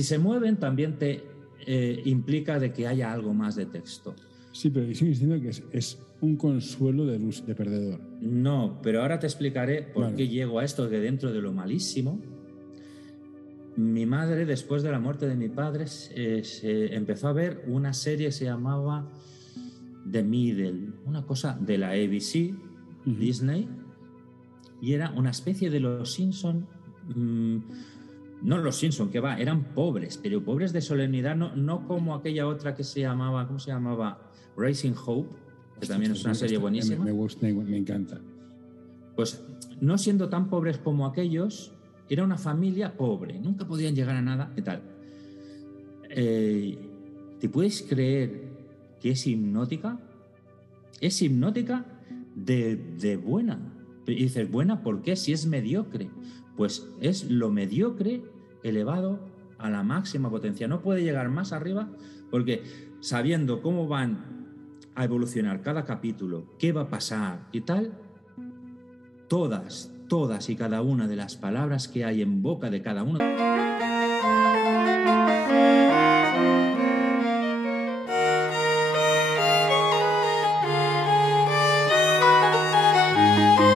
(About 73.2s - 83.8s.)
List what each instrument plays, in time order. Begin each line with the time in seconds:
Already playing: viola A#3, cello C#4, violin C#5
73.37 viola A#3, cello F4, violin F5
73.58 cello G#4, violin F5 G#5
73.79 viola A#3, cello A#4, violin F5 A#5
74.01 violin F5
74.22 viola A3, cello C5, violin F5 C6
74.44 violin F5
74.54 cello A4, violin A5
74.65 viola A3, violin F5
74.75 cello F4, violin F5
74.85 cello F#4, violin F5 F#5
75.06 viola A3, cello F4, violin F5
75.27 cello D#4, violin D#5 F5
75.48 viola A#3, cello C#4, violin C#5 F5
75.90 viola D#3, cello F4, violin F5 F#5
76.23 cello D#4, violin D#5
76.33 viola F3, cello C4, violin C5 D#5
76.77 viola A#3, cello C4, violin C5 C#5
77.20 cello A#3, violin A#4 F5
77.43 violin D#5
77.64 violin C#5
77.87 violin C5
78.08 cello D#3, violin F#4 F#5, viola A#4
78.52 viola A#4, violin A#4 A#5
78.94 viola A#4, violin D#5 D#6
79.37 viola G#4, violin F5 F6
79.70 violin C#5 C#6
79.92 violin A#4 A#5
80.01 violin B4 B5
80.23 violin A#4 A#5
80.43 violin G#4 G#5
80.64 cello D3, violin F4 F5, viola G#4
81.06 violin G#4 G#5, viola G#4
81.48 viola G#4, violin D5 D6
81.90 cello D#3, viola F#4, violin D#5 D#6
82.21 violin B4 B5
82.42 violin G#4 G#5
82.53 violin A#4 A#5
82.73 violin G#4 G#5
82.94 violin F#4 F#5
83.15 cello G#2, viola D#4, violin G#4 G#5
83.36 viola D#4
83.57 cello G#2, viola D#4, violin C5 C6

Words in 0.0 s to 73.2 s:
se mueven, también te eh, implica de que haya algo más de texto. Sí, pero sigo diciendo que es, es un consuelo de, luz, de perdedor. No, pero ahora te explicaré por Vale. qué llego a esto de dentro de lo malísimo. Mi madre, después de la muerte de mi padre, se, se empezó a ver una serie que se llamaba The Middle, una cosa de la ABC. Disney, y era una especie de los Simpson. Mm, no los Simpson, que va, eran pobres, pero pobres de solemnidad, no, no como aquella otra que se llamaba, ¿cómo se llamaba? Raising Hope, que también es una serie buenísima. Me, gusta, me encanta. Pues no siendo tan pobres como aquellos, era una familia pobre, nunca podían llegar a nada y tal. Eh, ¿Te puedes creer que es hipnótica? Es hipnótica de, de buena. Y dices, ¿buena por qué? Si es mediocre. Pues es lo mediocre elevado a la máxima potencia. No puede llegar más arriba porque sabiendo cómo van a evolucionar cada capítulo, qué va a pasar y tal, todas, todas y cada una de las palabras que hay en boca de cada uno